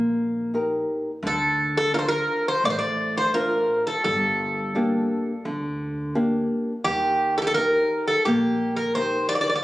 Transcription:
Already playing: A#1 A#3
0.54 D#4 G4 A#4
1.23 D2 D3
1.27 A4
1.77 A4
1.93 D4 F4 A#4
1.99 C5
2.08 A#4
2.48 C5
2.64 A1 A3 D5
2.70 C5
2.79 D5
3.17 C5
3.34 D4 F4 A#4
3.87 A4
4.04 G1 G3 A4
4.75 A#3 D4 G4
5.45 D2 D3
6.15 A#3 D4 G4
6.84 D#2 D#3 G4
7.38 A4
7.42 G4
7.47 A4
7.54 D#4 G4 A#4
8.08 A4
8.25 A#1 A#3 G4
8.76 A#4
8.95 D#4 G4 A#4 C5
9.29 D5
9.35 D5
9.41 D5
9.50 D5
9.55 D5

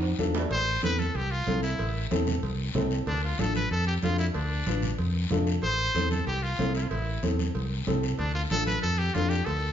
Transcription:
Already playing: F2
0.03 high timbale
0.18 E2 D4 F4 A4, high conga, low timbale, short guiro
0.35 low timbale, short guiro
0.51 A1 C5, cowbell, long guiro
0.83 E2 C4 E4 A4 B4, cowbell, high conga, short guiro
0.99 A4, high conga, short guiro
1.15 C2 G4, cowbell, long guiro
1.31 F4
1.47 C2 C4 E4 A4, cowbell, high conga, short guiro
1.62 E4, short guiro
1.79 A1, cowbell, long guiro
2.11 E2 C4 E4 A4, cowbell, high conga, short guiro
2.27 high conga, low conga, short guiro
2.43 C2, cowbell, long guiro
2.75 C2 C4 E4 A4, cowbell, high conga, low conga, low timbale, short guiro
2.91 short guiro
3.07 D2 D4, cowbell, long guiro
3.24 F4
3.39 A1 D4 F4 A4, cowbell, high conga, short guiro
3.55 B4, high conga, short guiro
3.71 F2 A4, cowbell, long guiro
3.87 G4
4.03 F2 D4 F4 A4, cowbell, high conga, low timbale, short guiro
4.18 E4, short guiro
4.34 D2 D4, cowbell, long guiro
4.66 A1 D4 F4 B4, cowbell, high conga, short guiro
4.83 high conga, low conga, short guiro
4.98 F2, cowbell, long guiro
5.31 F2 D4 F4 A4, cowbell, high conga, low conga, low timbale, short guiro
5.47 short guiro
5.63 A1 C5, cowbell
5.95 E2 C4 E4 A4, cowbell, high conga, short guiro
6.11 A4, high conga, short guiro
6.27 C2 G4, cowbell, long guiro
6.43 F4
6.59 C2 C4 E4 A4, cowbell, high conga, low timbale, short guiro
6.75 E4, short guiro
6.82 F4
6.89 A1 E4, cowbell, long guiro
7.23 E2 C4 E4 A4, cowbell, high conga, short guiro
7.39 high conga, short guiro
7.55 C2, cowbell, long guiro
7.87 C2 C4 E4 A4, cowbell, high conga, low conga, short guiro
8.03 short guiro
8.19 D2 D4, cowbell, long guiro
8.35 F4
8.51 A1 D4 F4 A4, cowbell, high conga, short guiro
8.67 B4, high conga, short guiro
8.82 F2 A4, cowbell, long guiro
8.98 G4
9.14 F2 D4 F4 A4, cowbell, high conga, low timbale, short guiro
9.29 G4, short guiro
9.45 D2 A4, cowbell, long guiro

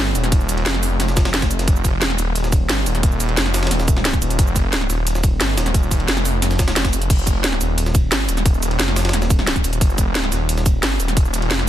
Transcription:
0.00 G1
0.15 D#1, closed hi-hat, ride, cabasa
0.24 snare, closed hi-hat
0.32 kick, closed hi-hat, ride
0.41 cabasa
0.49 closed hi-hat, ride, cabasa
0.58 ride
0.66 F1, snare, closed hi-hat, ride
0.74 snare
0.83 open hi-hat, ride, cabasa
1.00 F1, snare, closed hi-hat, ride
1.08 snare, cabasa
1.17 kick, snare, closed hi-hat, ride, cabasa
1.25 snare, ride
1.34 snare, closed hi-hat, ride
1.42 kick, snare, closed hi-hat, ride, cabasa
1.51 closed hi-hat, cabasa
1.59 snare, closed hi-hat, ride
1.68 F1, kick, closed hi-hat, ride
1.76 cabasa
1.85 kick, closed hi-hat, ride, cabasa
2.02 snare, closed hi-hat, ride
2.10 snare
2.18 D#1, closed hi-hat, ride, cabasa
2.35 closed hi-hat, ride
2.44 snare, cabasa
2.52 kick, closed hi-hat, ride, cabasa
2.69 G1, snare, closed hi-hat, ride
2.86 D#1, closed hi-hat, ride, cabasa
2.95 snare, closed hi-hat
3.03 kick, closed hi-hat, ride
3.12 cabasa
3.20 closed hi-hat, ride, cabasa
3.29 ride
3.37 F1, snare, closed hi-hat, ride
3.46 snare
3.54 snare, open hi-hat, ride, cabasa
3.63 snare, ride
3.67 snare, ride
3.71 D#1, snare, closed hi-hat, ride
3.80 snare, cabasa
3.88 kick, closed hi-hat, ride, cabasa
3.96 snare
4.05 snare, closed hi-hat, ride
4.13 kick, snare, closed hi-hat, cabasa
4.22 D#1, closed hi-hat, ride, cabasa
4.30 closed hi-hat, ride
4.39 F1, kick, closed hi-hat, ride
4.47 cabasa
4.56 kick, closed hi-hat, ride, cabasa
4.73 snare, closed hi-hat, ride
4.81 snare
4.90 D#1, snare, closed hi-hat, ride, cabasa
5.07 closed hi-hat, ride
5.15 snare, cabasa
5.24 kick, closed hi-hat, ride, cabasa
5.41 G1, snare, closed hi-hat, ride
5.57 D#1, snare, closed hi-hat, ride, cabasa
5.66 snare, closed hi-hat
5.74 kick, closed hi-hat, ride
5.83 cabasa
5.91 kick, closed hi-hat, ride, cabasa
6.00 ride
6.08 F1, snare, closed hi-hat, ride
6.17 snare, cabasa
6.25 open hi-hat, ride, cabasa
6.42 F1, snare, closed hi-hat, ride
6.51 snare, cabasa
6.59 kick, snare, closed hi-hat, ride, cabasa
6.68 snare, closed hi-hat, ride
6.76 F1, snare, closed hi-hat, ride
6.85 kick, snare, closed hi-hat, ride, cabasa
6.93 closed hi-hat, ride, cabasa
7.02 closed hi-hat, ride
7.10 F1, kick, closed hi-hat, crash, ride
7.19 cabasa
7.27 kick, closed hi-hat, ride, cabasa
7.44 snare, closed hi-hat, ride
7.52 snare
7.61 D#1, closed hi-hat, ride, cabasa
7.78 closed hi-hat, ride
7.86 snare, cabasa
7.95 kick, closed hi-hat, ride, cabasa
8.12 G1, snare, closed hi-hat, ride
8.29 D#1, closed hi-hat, ride, cabasa
8.37 snare, closed hi-hat
8.46 kick, closed hi-hat, ride
8.54 cabasa
8.63 closed hi-hat, ride, cabasa
8.71 ride
8.79 F1, snare, closed hi-hat, ride
8.88 snare
8.96 snare, open hi-hat, ride, cabasa
9.05 snare, ride
9.09 snare, ride
9.13 D#1, snare, closed hi-hat, ride
9.22 snare, cabasa
9.30 kick, closed hi-hat, ride, cabasa
9.39 snare
9.47 snare, closed hi-hat, ride
9.56 kick, snare, closed hi-hat, cabasa
9.64 D#1, closed hi-hat, ride, cabasa
9.73 closed hi-hat, ride
9.81 F1, kick, closed hi-hat, ride
9.90 cabasa
9.98 kick, closed hi-hat, ride, cabasa
10.15 snare, closed hi-hat, ride
10.24 snare
10.32 D#1, snare, closed hi-hat, ride, cabasa
10.49 closed hi-hat, ride
10.57 snare, cabasa
10.66 kick, closed hi-hat, ride, cabasa
10.83 G1, snare, closed hi-hat, ride
11.00 D#1, closed hi-hat, ride, cabasa
11.08 snare, closed hi-hat
11.17 kick, closed hi-hat, ride
11.25 cabasa
11.34 closed hi-hat, ride, cabasa
11.42 ride
11.51 F1, snare, closed hi-hat, ride
11.59 snare

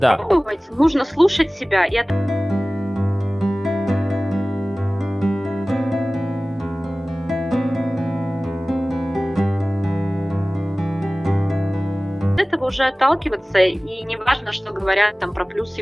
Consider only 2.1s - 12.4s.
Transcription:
Already playing: G2 B3 D4 E4
2.28 E4
2.50 G3
2.96 G2
3.20 D4
3.41 G3
3.65 E4
3.87 G2 B3 D4 E4
4.10 E4
4.31 G3
4.77 G2
5.00 D4
5.21 G3
5.45 E4
5.67 A2 B3 C4 E4
5.92 E4
6.14 E3
6.60 E2
6.84 C4
7.08 E3
7.29 E4
7.51 A2 B3 C4 E4
7.75 E4
7.97 E3
8.44 E2
8.68 C4
8.90 E3
9.15 G4
9.35 G2 G3 D4 G4
9.60 E4
9.84 E3
10.30 G2
10.55 D4
10.78 E3
11.02 G4
11.25 G2 G3 D4 G4
11.50 E4
11.73 E3
12.21 G2

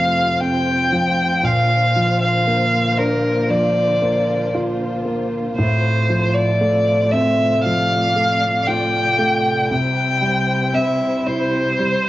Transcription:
Already playing: F2 C3 F3 A3 F4 C5 F5
0.40 C4 G5
0.92 F3
1.43 A#2 D3 A#3 F5
1.96 F3
2.22 F5
2.47 A#3
2.98 D4 A#4
3.50 F3 D5
4.02 A#3
4.54 F4
5.05 A#3
5.57 A2 C3 A3 C5
6.09 F3
6.34 D5
6.61 A3
7.11 C4 E5
7.64 F3 D5 F5
8.16 A3
8.67 F4 G5
9.18 A3
9.71 C3 G3 E4 C5 G5
10.22 G3
10.74 C4 E5
11.26 E4 C5
11.79 G3

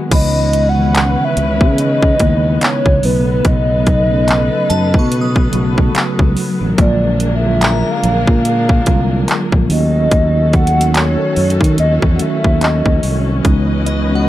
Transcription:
Already playing: D#3 F#3 G#3 B3 F#4 F#5 G#5
0.10 C#2 C#3 E3 G#3 B3 C#4 D#4 B4 D#5 B5, kick, closed hi-hat, crash
0.53 closed hi-hat
0.69 F#5
0.76 C#3 D#3 E3 G#3 B3
0.95 clap, closed hi-hat
1.24 E5
1.37 C#2, closed hi-hat
1.61 C#3, kick
1.78 D#5, closed hi-hat
2.02 kick
2.18 D#2 C#3 G#3 B3 D#4 E4, kick, closed hi-hat
2.61 C#5, clap, closed hi-hat
2.86 C#2, kick
3.01 B1 C#3 F#3 A3 B3 D#4 A4 B4, open hi-hat
3.45 B1 D#5, kick, closed hi-hat
3.87 kick, closed hi-hat
4.09 C#3 F#3 A3 B3 C#4
4.28 clap, closed hi-hat
4.70 F#2 A5, closed hi-hat
4.94 B2, kick
4.99 C#6
5.12 closed hi-hat
5.21 D#6
5.36 kick
5.51 B1 C#3 F#3 A3 B3 F#4, closed hi-hat
5.78 kick
5.95 muted fingered electric bass stroke, clap, closed hi-hat
6.19 C#2, kick
6.37 open hi-hat
6.61 A1
6.76 A#1 D3 F#3 G#3 A#3 D4 F4 G#4 A#4 D5, kick, closed hi-hat
7.20 closed hi-hat
7.35 E5
7.42 D3 F#3 G#3 A#3 F4
7.61 A#5, clap, closed hi-hat
7.91 F5
8.04 A#1, closed hi-hat
8.27 A#2, kick
8.45 F5, closed hi-hat
8.69 kick
8.85 C2 D3 F#3 G#3 A#3 F4, kick, closed hi-hat
9.28 clap, closed hi-hat
9.52 A#1, kick
9.68 D#2 D#3 F#3 A3 C#4 F#4 A4 D#5, open hi-hat
10.11 D#2, kick, closed hi-hat
10.53 F#5, kick, closed hi-hat
10.67 closed hi-hat
10.75 D#3 F#3 A3 C#4 F#4
10.81 closed hi-hat
10.95 C#5, clap, closed hi-hat
11.36 F#2, closed hi-hat, open hi-hat
11.50 closed hi-hat
11.61 D#3, kick, closed hi-hat
11.78 D#2 D#5, closed hi-hat
12.02 E2, kick
12.15 D#3 F#3 F#5
12.19 A3 C#4 F#4 E5, closed hi-hat
12.44 D#2, kick
12.61 D#5, clap, closed hi-hat
12.86 D#2, kick
13.03 C2, open hi-hat
13.43 C#2 C#3 E3 G#3 B3 C#4 D#4 B4 D#5, kick, closed hi-hat
13.86 D#5, closed hi-hat
14.09 E3 G#3 B3 C#4 F#4
14.15 F#5

